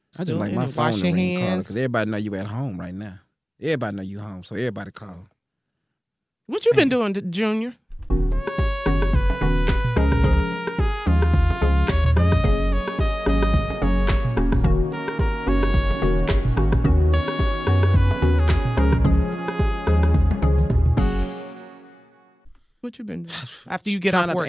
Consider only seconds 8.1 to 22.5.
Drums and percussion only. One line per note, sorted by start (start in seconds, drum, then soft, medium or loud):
8.31 low bongo medium
8.31 shaker medium
8.47 cross-stick loud
8.47 shaker medium
8.58 kick medium
8.58 high bongo medium
8.58 shaker medium
8.86 cross-stick loud
8.86 high bongo medium
8.86 shaker medium
9.02 cross-stick loud
9.02 high bongo medium
9.02 shaker medium
9.13 kick loud
9.13 low conga medium
9.13 shaker medium
9.30 low bongo medium
9.41 low bongo medium
9.41 low conga medium
9.41 shaker medium
9.57 shaker medium
9.68 kick loud
9.68 cross-stick medium
9.68 clap loud
9.68 high bongo medium
9.68 shaker medium
9.84 mid tom loud
9.96 cross-stick loud
9.96 shaker soft
10.12 kick loud
10.12 cross-stick loud
10.12 mid tom medium
10.12 shaker medium
10.24 kick loud
10.24 low conga medium
10.24 shaker medium
10.51 low bongo medium
10.51 shaker medium
10.67 cross-stick loud
10.67 shaker medium
10.79 kick loud
10.79 high bongo medium
10.79 shaker medium
11.06 high bongo medium
11.06 shaker medium
11.22 cross-stick loud
11.22 high bongo medium
11.22 shaker medium
11.34 kick loud
11.34 low conga medium
11.34 shaker medium
11.50 low bongo medium
11.61 low bongo medium
11.61 low conga medium
11.61 shaker medium
11.78 shaker medium
11.88 kick loud
11.88 cross-stick medium
11.88 clap medium
11.88 high bongo medium
11.88 shaker medium
12.04 mid tom loud
12.16 cross-stick loud
12.16 shaker soft
12.32 kick loud
12.32 cross-stick loud
12.32 mid tom medium
12.32 shaker medium
12.44 kick loud
12.44 low conga medium
12.44 shaker medium
12.71 low bongo medium
12.71 shaker medium
12.87 cross-stick loud
12.87 shaker medium
12.99 kick loud
12.99 high bongo medium
12.99 shaker medium
13.26 cross-stick loud
13.26 high bongo medium
13.26 shaker medium
13.42 cross-stick loud
13.42 high bongo medium
13.42 shaker medium
13.54 kick loud
13.54 low conga medium
13.54 shaker medium
13.70 low bongo medium
13.82 low bongo medium
13.82 low conga medium
13.82 shaker medium
13.98 shaker medium
14.08 kick loud
14.08 cross-stick medium
14.08 clap medium
14.08 high bongo medium
14.08 shaker medium
14.25 mid tom loud
14.37 cross-stick loud
14.37 shaker soft
14.52 kick loud
14.52 cross-stick loud
14.52 mid tom loud
14.52 shaker medium
14.64 kick loud
14.64 low conga medium
14.64 shaker medium
14.91 low bongo medium
14.91 shaker medium
15.08 cross-stick loud
15.08 shaker medium
15.19 kick medium
15.19 high bongo medium
15.19 shaker medium
15.47 high bongo medium
15.47 shaker medium
15.63 cross-stick loud
15.63 high bongo medium
15.63 shaker medium
15.74 kick loud
15.74 low conga medium
15.74 shaker medium
15.91 low bongo medium
16.02 low bongo medium
16.02 low conga medium
16.02 shaker medium
16.18 shaker medium
16.29 kick loud
16.29 cross-stick medium
16.29 clap medium
16.29 high bongo medium
16.29 shaker medium
16.45 mid tom loud
16.57 cross-stick loud
16.57 shaker soft
16.72 kick loud
16.72 cross-stick loud
16.72 mid tom medium
16.72 shaker medium
16.84 kick loud
16.84 low conga medium
16.84 shaker medium
17.11 low bongo medium
17.11 shaker medium
17.28 cross-stick loud
17.28 shaker medium
17.39 kick medium
17.39 high bongo medium
17.39 shaker medium
17.67 cross-stick loud
17.67 high bongo medium
17.67 shaker medium
17.83 cross-stick loud
17.83 high bongo medium
17.83 shaker medium
17.94 kick loud
17.94 low conga medium
17.94 shaker medium
18.11 low bongo medium
18.22 low bongo medium
18.22 low conga medium
18.22 shaker medium
18.38 shaker medium
18.49 kick loud
18.49 cross-stick medium
18.49 clap medium
18.49 high bongo medium
18.49 shaker medium
18.65 mid tom medium
18.77 cross-stick loud
18.77 shaker soft
18.92 kick loud
18.92 cross-stick medium
18.92 mid tom loud
18.92 shaker medium
19.05 kick loud
19.05 low conga medium
19.05 shaker medium
19.32 low bongo medium
19.32 shaker medium
19.48 cross-stick loud
19.48 shaker medium
19.59 kick loud
19.59 high bongo medium
19.59 shaker medium
19.87 cross-stick loud
19.87 high bongo medium
19.87 shaker medium
20.03 cross-stick loud
20.03 high bongo medium
20.03 shaker medium
20.14 kick loud
20.14 high tom medium
20.14 low conga medium
20.14 shaker medium
20.31 high tom medium
20.31 low bongo medium
20.42 mid tom medium
20.42 low bongo medium
20.42 low conga medium
20.42 shaker medium
20.58 mid tom medium
20.58 shaker medium
20.70 kick loud
20.70 mid tom medium
20.70 high bongo medium
20.70 shaker medium
20.86 mid tom medium
20.97 kick loud
20.97 crash medium
20.97 low conga medium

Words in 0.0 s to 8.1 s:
I just like my it. phone Wash to ring hands. because everybody know you at home right now. Everybody know you home, so everybody call. What you been doing, Junior?